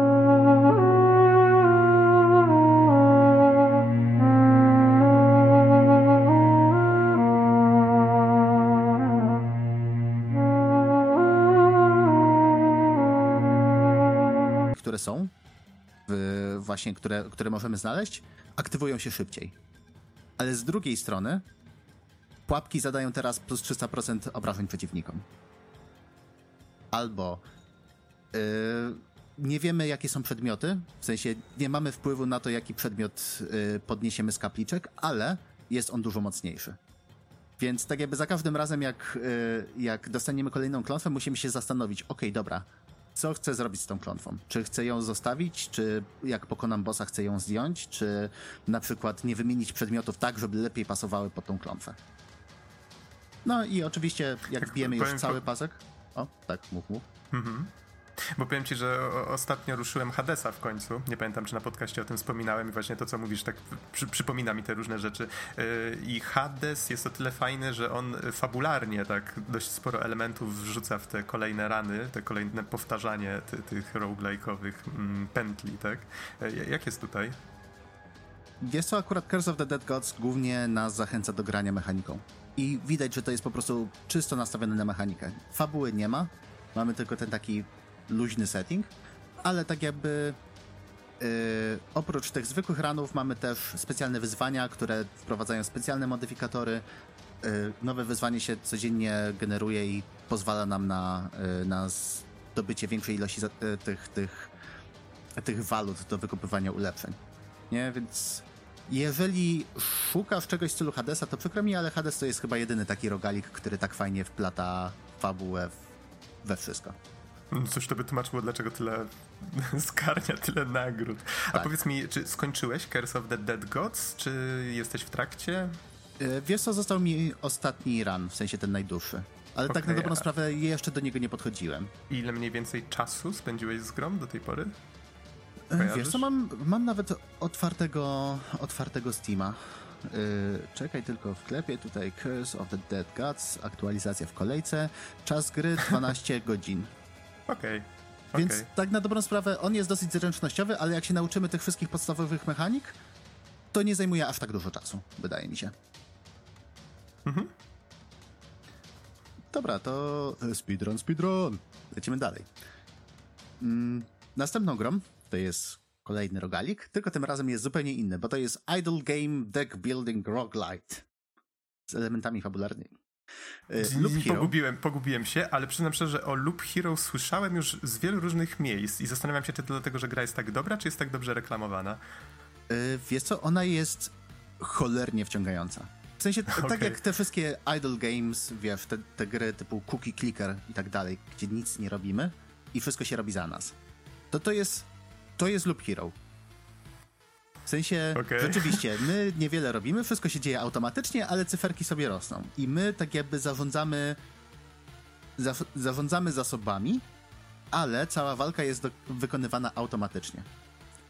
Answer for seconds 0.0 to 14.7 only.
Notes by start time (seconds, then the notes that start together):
Already playing: A#2 C#4
0.71 A4
0.78 F#4
1.65 F4
2.49 D#4
2.91 C#4
4.18 C4
5.01 C#4
6.29 D#4
6.73 F4
7.16 A#3
8.98 C4
9.08 A#3
9.18 A3
9.27 A#3
10.28 A#2 C#4
11.17 F4
12.07 D#4
12.96 C#4
13.39 C#4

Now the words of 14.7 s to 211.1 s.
które są, w, właśnie, które, które możemy znaleźć, aktywują się szybciej. Ale z drugiej strony, pułapki zadają teraz plus 300% obrażeń przeciwnikom. Albo yy, nie wiemy, jakie są przedmioty, w sensie nie mamy wpływu na to, jaki przedmiot yy, podniesiemy z kapliczek, ale jest on dużo mocniejszy. Więc tak jakby za każdym razem, jak, y, jak dostaniemy kolejną klątwę, musimy się zastanowić, okej, okay, dobra, co chcę zrobić z tą klątwą? Czy chcę ją zostawić, czy jak pokonam bossa chcę ją zdjąć, czy na przykład nie wymienić przedmiotów tak, żeby lepiej pasowały pod tą klątwę? No i oczywiście, jak wbijemy już cały pasek... O, tak, mów, mów. Mhm. Bo powiem ci, że ostatnio ruszyłem Hadesa w końcu. Nie pamiętam, czy na podcaście o tym wspominałem i właśnie to, co mówisz, tak przy, przypomina mi te różne rzeczy. Yy, I Hades jest o tyle fajny, że on fabularnie tak dość sporo elementów wrzuca w te kolejne rany, te kolejne powtarzanie ty, tych roguelike'owych mm, pętli, tak? Yy, jak jest tutaj? Jest to akurat Curse of the Dead Gods głównie nas zachęca do grania mechaniką. I widać, że to jest po prostu czysto nastawione na mechanikę. Fabuły nie ma, mamy tylko ten taki luźny setting, ale tak jakby yy, oprócz tych zwykłych ranów mamy też specjalne wyzwania, które wprowadzają specjalne modyfikatory. Yy, nowe wyzwanie się codziennie generuje i pozwala nam na, yy, na zdobycie większej ilości y, tych, tych, tych walut do wykupywania ulepszeń. Nie, więc jeżeli szukasz czegoś w stylu Hadesa, to przykro mi, ale Hades to jest chyba jedyny taki rogalik, który tak fajnie wplata fabułę we wszystko. No cóż, to by tłumaczyło, dlaczego tyle skarnia, tyle nagród. A tak. powiedz mi, czy skończyłeś Curse of the Dead Gods, czy jesteś w trakcie? E, wiesz co, został mi ostatni run, w sensie ten najdłuższy. Ale okay. tak na dobrą sprawę jeszcze do niego nie podchodziłem. Ile mniej więcej czasu spędziłeś z grą do tej pory? E, Kojarzysz? Wiesz co, mam, mam nawet otwartego, otwartego Steama. Yy, czekaj tylko w klepie, tutaj Curse of the Dead Gods, aktualizacja w kolejce, czas gry 12 godzin. Okej. Okay. Więc okay. tak na dobrą sprawę on jest dosyć zręcznościowy, ale jak się nauczymy tych wszystkich podstawowych mechanik, to nie zajmuje aż tak dużo czasu, wydaje mi się. Mhm. Dobra, to speedrun, speedrun. Lecimy dalej. Mm, następną grą to jest kolejny rogalik, tylko tym razem jest zupełnie inny, bo to jest Idle Game Deck Building Roguelite z elementami fabularnymi. Loop Hero. Pogubiłem, pogubiłem się, ale przyznam szczerze, że o Loop Hero słyszałem już z wielu różnych miejsc i zastanawiam się, czy to dlatego, że gra jest tak dobra, czy jest tak dobrze reklamowana. Yy, wiesz co, ona jest cholernie wciągająca. W sensie, okay. tak jak te wszystkie idle games, wiesz, te, te gry typu cookie clicker i tak dalej, gdzie nic nie robimy i wszystko się robi za nas. To to jest, to jest Loop Hero. W sensie, okay. rzeczywiście, my niewiele robimy, wszystko się dzieje automatycznie, ale cyferki sobie rosną. I my tak jakby zarządzamy, za, zarządzamy zasobami, ale cała walka jest do, wykonywana automatycznie.